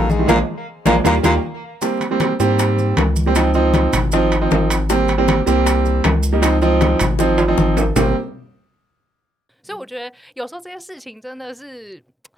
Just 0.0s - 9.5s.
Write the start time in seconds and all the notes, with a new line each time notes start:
Already playing: A#1 A#2 A#3
0.10 G#2 G#3, high conga, maracas
0.19 D#3 G3 A3
0.27 A#1 A#2 F3 G#3 A#3, low bongo, high conga, high timbale, maracas
0.85 A#1 A#2 F3 G#3 A#3, low bongo, high conga, high timbale, maracas
1.04 D#2 A#2 D#3 G3 A#3, low bongo, high conga, high timbale, maracas
1.23 D#2 A#2 D#3 G3 A#3, low bongo, high conga, high timbale, maracas
1.82 G3 A#3 C4, high bongo, high conga, maracas
2.00 high bongo, high conga, high timbale, maracas
2.11 G3 A#3 C4
2.20 high bongo, high conga, high timbale, low timbale, maracas
2.40 G#2 G3 A#3 C4, high bongo, maracas
2.58 high bongo, high conga, high timbale, maracas
2.78 high bongo, high conga, maracas
2.97 C#2, high bongo, low bongo, high conga, high timbale, low timbale, maracas
3.16 high conga, maracas
3.26 G3 A#3 C4
3.35 F3 C4 D#4, high bongo, high conga, high timbale, maracas
3.54 F3 C4 D#4, high bongo, high conga, maracas
3.74 high bongo, high conga, high timbale, low timbale, maracas
3.93 G#1, high conga, low conga, high timbale, maracas
4.12 F3 C4 D#4, high bongo, high conga, maracas
4.31 high bongo, high conga, high timbale, maracas
4.41 F3 C4 D#4
4.51 G#1, high bongo, low bongo, high conga, low timbale, maracas
4.70 high bongo, high timbale, maracas
4.89 G3 A#3 C4, high bongo, high conga, maracas
5.08 high bongo, high conga, high timbale, maracas
5.18 G3 A#3 C4
5.28 high bongo, high conga, high timbale, low timbale, maracas
5.46 C2 G3 A#3 C4, high bongo, maracas
5.66 high bongo, high conga, high timbale, maracas
5.85 high bongo, high conga, maracas
6.04 C#2, high bongo, low bongo, high conga, high timbale, low timbale, maracas
6.23 maracas
6.33 G3 A#3 D#4
6.42 F3 C4 D#4, high bongo, high conga, high timbale, maracas
6.61 F3 C4 D#4, high bongo, high conga, maracas
6.81 high bongo, high conga, high timbale, low timbale, maracas
6.99 G#1, high conga, low conga, high timbale, maracas
7.19 F3 C4 D#4, high bongo, high conga, maracas
7.38 high conga, high timbale, maracas
7.48 F3 C4 D#4
7.58 G#1, low bongo, high conga, maracas
7.77 low bongo, low timbale, maracas
7.96 G#1 G3 A#3 C4, low bongo, low conga, low timbale, maracas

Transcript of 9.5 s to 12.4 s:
所以我觉得有时候这些事情真的是